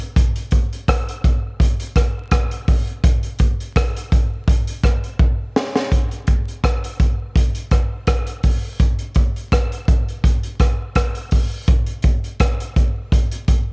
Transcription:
0.00 closed hi-hat
0.16 kick, closed hi-hat
0.36 closed hi-hat
0.51 kick, closed hi-hat
0.73 closed hi-hat
0.88 kick, cross-stick, closed hi-hat
1.09 closed hi-hat
1.24 kick, closed hi-hat
1.60 kick, closed hi-hat
1.80 closed hi-hat
1.96 kick, cross-stick, closed hi-hat
2.31 kick, cross-stick, closed hi-hat
2.51 closed hi-hat
2.68 kick, open hi-hat
2.87 closed hi-hat
3.04 kick, closed hi-hat
3.23 closed hi-hat
3.39 kick, closed hi-hat
3.60 closed hi-hat
3.76 kick, cross-stick, closed hi-hat
3.96 closed hi-hat
4.12 kick, closed hi-hat
4.48 kick, closed hi-hat
4.67 closed hi-hat
4.83 kick, cross-stick, closed hi-hat
5.04 closed hi-hat
5.19 kick
5.56 snare
5.75 snare
5.92 kick, closed hi-hat
6.11 closed hi-hat
6.27 kick, closed hi-hat
6.48 closed hi-hat
6.64 kick, cross-stick, closed hi-hat
6.84 closed hi-hat
7.00 kick, closed hi-hat
7.36 kick, closed hi-hat
7.55 closed hi-hat
7.71 kick, cross-stick, closed hi-hat
8.07 kick, cross-stick, closed hi-hat
8.27 closed hi-hat
8.43 kick, open hi-hat
8.80 kick, closed hi-hat
8.99 closed hi-hat
9.15 kick, closed hi-hat
9.36 closed hi-hat
9.52 kick, cross-stick, closed hi-hat
9.72 closed hi-hat
9.88 kick, closed hi-hat
10.09 closed hi-hat
10.24 kick, closed hi-hat
10.43 closed hi-hat
10.60 kick, cross-stick, closed hi-hat
10.95 kick, cross-stick, closed hi-hat
11.15 closed hi-hat
11.31 kick, open hi-hat
11.68 kick, closed hi-hat
11.86 closed hi-hat
12.02 kick, closed hi-hat
12.24 closed hi-hat
12.40 kick, cross-stick, closed hi-hat
12.60 closed hi-hat
12.76 kick, closed hi-hat
13.12 kick, closed hi-hat
13.31 closed hi-hat
13.48 kick, closed hi-hat

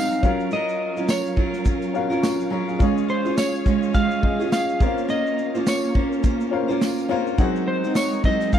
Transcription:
Already playing: F#3 G#3 C4 D#4 F#4 G#4 A#4 C5 F5 F#5 G#5
0.12 shaker
0.22 F#3 C#4 F4 F#4 A#4 F5, kick, shaker
0.40 shaker
0.51 F#3 C#4 F4 A#4 D#5, shaker
0.69 shaker
0.97 C#4 F4 A#4, shaker
1.08 C#5, snare, tambourine, shaker
1.26 shaker
1.36 F#3 C#4 F4 A#4, kick
1.54 snare, shaker
1.64 F#3 C#4 F4 A#4, kick, shaker
1.82 shaker
1.94 C#4 F4 F#4 A#4 F5, shaker
2.10 C#4 F4 A#4, shaker
2.22 F5 C#6, snare, tambourine, shaker
2.40 shaker
2.50 F#3 C#4 F4 A#4 C#5 A#5
2.68 G#4 F5, shaker
2.79 G#3 C#4 F4 G#4 C#5, kick, shaker
2.98 shaker
3.09 C5, shaker
3.25 C#4 F4 G#4, shaker
3.37 C#5, snare, tambourine, shaker
3.55 shaker
3.65 G#3 C#4 F4 G#4, kick, shaker
3.83 shaker
3.94 G#3 C#4 F4 G#4 F5, kick, shaker
4.11 shaker
4.22 F4 G#4 D#5, kick
4.39 C#4 F4 G#4, shaker
4.52 F5, snare, tambourine, shaker
4.69 shaker
4.80 A#3 C4 C#4 F4 A#4 C5 F5, kick, shaker
4.86 C#4
4.98 shaker
5.08 A#3 C#4 F4 C5 D#5, shaker
5.27 shaker
5.38 shaker
5.55 A#3 C#4 F4 C5, shaker
5.66 C#5, snare, tambourine, shaker
5.84 shaker
5.94 A#3 C#4 F4 C5, kick
6.12 shaker
6.23 A#3 C#4 F4 C5, kick, shaker
6.41 shaker
6.51 C#4 F4 A#4 C5 F5
6.68 A#3 C#4 F4 C5, shaker
6.81 snare, tambourine, shaker
6.98 shaker
7.08 A#3 C#4 F4 A#4 C5 F5
7.27 shaker
7.38 F#3 G#3 C4 D#4 F#4 G#4 C5 F#5, kick, shaker
7.56 shaker
7.68 C5
7.84 F#3 C4 D#4 C5, shaker
7.95 C#5, snare, tambourine, shaker
8.12 shaker
8.24 F#3 C4 D#4 C5 D#5, kick, shaker
8.41 snare, shaker
8.52 F#3 C4 D#4 C5 F5, kick, shaker

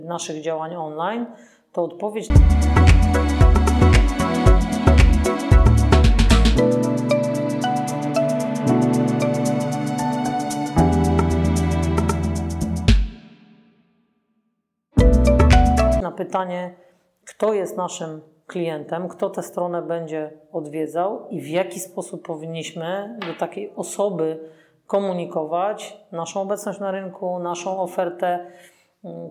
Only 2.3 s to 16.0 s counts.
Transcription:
Already playing: D4 F#5
2.35 D2 B3 C#4 E4, kick, low conga, shaker
2.50 high conga, shaker
2.62 high conga, shaker
2.76 E2 F#4 B4 C#5 E5, cross-stick, high conga, shaker
2.88 kick, clap, low conga, shaker
3.02 high conga, shaker
3.14 D2 F#4 B4 C#5 E5, shaker
3.29 shaker
3.41 D2 F#4 B4 C#5 E5, kick, shaker
3.55 cross-stick, high conga, shaker
3.67 cross-stick, shaker
3.81 E2 F#4 B4 C#5 E5, high conga, shaker
3.94 kick, clap, shaker
4.08 shaker
4.19 F#4 B4 C#5 E5, high conga, low conga, shaker
4.34 shaker
4.46 F#4 B4 C#5 E5, kick, low conga, shaker
4.61 high conga, shaker
4.72 high conga, shaker
4.87 D2 F#4 B4 C#5 E5, cross-stick, high conga, shaker
4.99 kick, clap, low conga, shaker
5.13 high conga, shaker
5.24 F#4 B4 C#5 E5, shaker
5.39 shaker
5.51 C#2 F#4 B4 C#5 E5, kick, shaker
5.66 cross-stick, mid tom, high conga, shaker
5.77 shaker
5.92 D2 F#4 B4 C#5 E5, cross-stick, snare, high conga, shaker
6.04 A#3 F#4, kick, snare, shaker
6.19 F#1, snare, shaker
6.30 A1 A#4 D5 E5, snare, open hi-hat, high conga, low conga, shaker
6.45 snare, shaker
6.55 B2 D3 A3 B3 D4 E4 B4 D5, shaker
6.71 shaker
6.83 shaker
6.97 shaker
7.09 D5, shaker
7.23 shaker
7.35 shaker
7.50 shaker
7.61 F#5, shaker
7.76 shaker
7.88 shaker
8.02 shaker
8.14 E5, shaker
8.29 shaker
8.40 shaker
8.55 shaker
8.66 B2 A3 D4 E4 F#4 F#5, shaker
8.82 shaker
8.94 shaker
9.08 shaker
9.20 D5, shaker
9.34 shaker
9.46 shaker
9.60 shaker
9.72 shaker
9.87 shaker
9.98 A5, shaker
10.13 shaker
10.25 F#5, shaker
10.40 shaker
10.51 shaker
10.66 shaker
10.76 E2 D3 E3 G3 D4 E4 G4 F#5, low conga, shaker
10.92 high conga, shaker
11.04 high conga, shaker
11.18 cross-stick, shaker
11.30 low conga, shaker
11.45 high conga, shaker
11.56 shaker
11.71 shaker
11.83 shaker
11.97 cross-stick, high conga, shaker
12.09 cross-stick, shaker
12.23 high conga, shaker
12.36 shaker
12.50 shaker
12.61 high conga, low conga, shaker
12.76 shaker
12.88 kick, snare
14.97 B1 B2 D3 A3 B3 D4 E4 B4 D5 E5, kick, low conga, shaker
15.13 high conga, shaker
15.25 D5, high conga, shaker
15.39 D2 A4 C#5 D5 E5, cross-stick, high conga, shaker
15.51 F#5, kick, clap, low conga, shaker
15.66 high conga, shaker
15.77 B1 A4 C#5 D5 E5, shaker
15.92 shaker

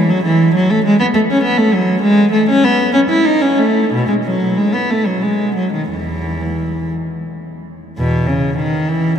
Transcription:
Already playing: E3
0.10 F#3
0.25 E3
0.55 F#3
0.71 A3
0.85 G#3
1.00 B3
1.14 A3
1.31 C#4
1.44 B3
1.58 A3
1.74 F#3
2.02 G#3
2.32 A3
2.49 C#4
2.64 B3
2.94 C#4
3.09 E4
3.25 D#4
3.42 C#4
3.58 A3
3.93 B2
4.08 G#3
4.24 F#3
4.58 G#3
4.74 B3
4.90 A3
5.06 F#3
5.22 G#3
5.56 F#3
5.73 D#3
5.90 E2 E3
7.98 E2 B2
8.27 C#3
8.57 D#3
8.89 E3

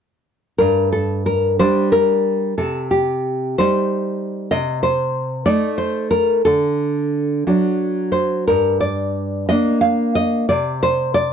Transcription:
0.58 G2 A#4
0.92 A4
1.26 A#4
1.59 G3 D4 C5
1.92 A#4
2.58 C3 A4
2.91 G4
3.58 G3 D#4 C5
4.51 C3 D#5
4.83 C5
5.46 A3 D#4 D5
5.78 C5
6.11 A#4
6.45 D3 A4
7.47 F#3 D4
8.12 C5
8.47 G2 A#4
8.80 D5
9.49 A#3 D4 D#5
9.81 F5
10.15 D#5
10.49 C3 D5
10.83 C5
11.14 D5

